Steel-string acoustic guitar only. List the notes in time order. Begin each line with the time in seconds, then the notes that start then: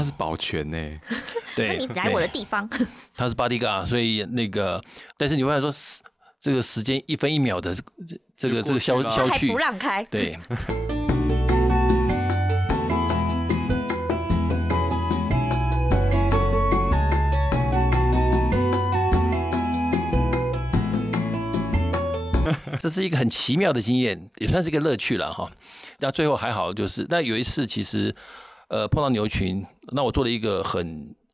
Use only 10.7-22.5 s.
11.08 D3 A3 D4 F#4
11.29 A3 D4 F#4
11.48 B2 D3 A3 B3 F#4
11.68 A3 B3 F#4
11.89 B2 D3 A3 B3 F#4
12.10 A3 B3 F#4
12.29 muted steel-string acoustic guitar stroke
12.69 B2 D3 A3 B3 F#4
12.89 A3 B3 F#4
13.10 B2 E3 G#3 B3 E4
13.29 G#3 B3 E4
13.49 B2 E3 G#3 B3 E4
13.69 G#3 B3 E4
13.89 muted steel-string acoustic guitar stroke
14.30 B2 E3 G#3 B3 E4
14.50 G#3 B3 E4
14.70 B2 E3 G#3 C#4 E4
14.91 G#3 C#4 E4
15.10 B2 E3 G#3 C#4 E4
15.30 G#3 C#4 E4
15.52 muted steel-string acoustic guitar stroke
15.91 B2 E3 G#3 C#4 E4
16.12 G#3 C#4 E4
16.31 C#3 F#3 A3 C#4 G#4
16.51 A3 C#4 G#4
16.71 C#3 F#3 A3 C#4 G#4
16.92 A3 C#4 G#4
17.11 muted steel-string acoustic guitar stroke
17.52 C#3 F#3 A3 C#4 G#4
17.71 A3 C#4 G#4
17.92 B2 D#3 A3 B3 F#4
18.12 A3 B3 F#4
18.31 B2 D#3 A3 B3 F#4
18.51 A3 B3 F#4
18.72 muted steel-string acoustic guitar stroke
19.11 B2 D#3 A3 B3 F#4
19.32 A3 B3 F#4
19.52 B2 E3 G#3 B3 E4
19.72 G#3 B3 E4
19.92 B2 E3 G#3 B3 E4
20.12 G#3 B3 E4
20.33 muted steel-string acoustic guitar stroke
20.73 B2 E3 G#3 B3 E4
20.94 G#3 B3 E4
21.13 E3 A3 C#4 E4
21.34 A3 C#4 E4
21.54 E3 A3 C#4 E4
21.74 A3 C#4 E4
21.94 muted steel-string acoustic guitar stroke
22.34 E3 A3 C#4 E4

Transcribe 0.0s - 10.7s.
他。是保全呢，对，你来我的地方，他是 bodyguard，所以那个，但是你会发现说，时这个时间一分一秒的这这个这个消消去。不，让开。对，